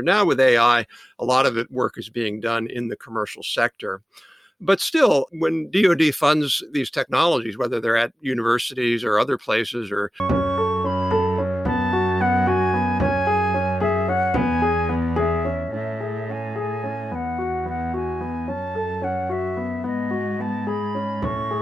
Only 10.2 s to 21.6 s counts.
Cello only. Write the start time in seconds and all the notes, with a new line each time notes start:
Already playing: F#2
10.30 F#2
11.65 F#2
13.00 F#2
14.35 E2
15.73 A2
17.11 E2
18.48 F#2
19.84 G#2
21.23 A2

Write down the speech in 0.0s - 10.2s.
Now with AI, a lot of it work is being done in the commercial sector. But still, when DoD funds these technologies, whether they're at universities or other places or